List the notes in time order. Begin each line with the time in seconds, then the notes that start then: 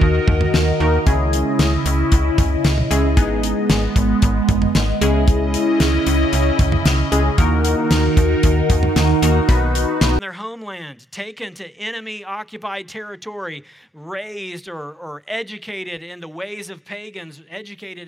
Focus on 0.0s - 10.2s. Already playing: D#3 F#4 A#4 D#5
0.01 D#2, kick
0.28 D#2, kick, mid tom
0.41 mid tom
0.54 D#2, snare
0.80 D#2 A#3 D#4 F#4 A#4
1.06 C#2 C#3 G#3 C#4 E4 G#4, kick, closed hi-hat
1.33 closed hi-hat
1.59 C#2, snare, closed hi-hat
1.85 C#2, closed hi-hat
2.12 C#2, kick, closed hi-hat
2.38 C#2, kick, closed hi-hat, mid tom
2.64 C#2, snare, closed hi-hat
2.78 mid tom
2.91 C#2 G#3 C#4 E4 G#4, closed hi-hat
3.17 G#1 G#3 B3 D#4 G#4, kick, closed hi-hat
3.43 closed hi-hat
3.70 G#1, snare, closed hi-hat
3.96 G#1, kick, closed hi-hat
4.22 G#1, kick, closed hi-hat
4.49 G#1, kick, closed hi-hat, mid tom
4.62 mid tom
4.75 G#1, snare, closed hi-hat
5.01 C#2 C#3 G#3 C#4 E4 G#4 D#5, closed hi-hat
5.28 kick, closed hi-hat
5.54 closed hi-hat
5.80 C#2, snare, closed hi-hat
6.07 C#2, closed hi-hat
6.33 C#2, closed hi-hat
6.59 C#2, kick, closed hi-hat, mid tom
6.72 mid tom
6.85 C#2, snare, closed hi-hat
7.12 C#2 G#3 C#4 E4 G#4, closed hi-hat
7.38 D#2 D#3 A#3 D#4 F#4 A#4, kick, closed hi-hat
7.65 closed hi-hat
7.91 D#2, snare, closed hi-hat
8.17 D#2, kick, closed hi-hat
8.43 D#2, kick, closed hi-hat
8.70 D#2, kick, closed hi-hat, mid tom
8.83 mid tom
8.96 D#2, snare, closed hi-hat
9.22 D#2 A#3 D#4 F#4 A#4, closed hi-hat
9.49 B1 B3 D#4 F#4 B4, kick, closed hi-hat
9.75 closed hi-hat
10.01 B1, snare, closed hi-hat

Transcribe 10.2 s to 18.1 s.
their homeland, taken to enemy occupied territory, raised or, or educated in the ways of pagans, educated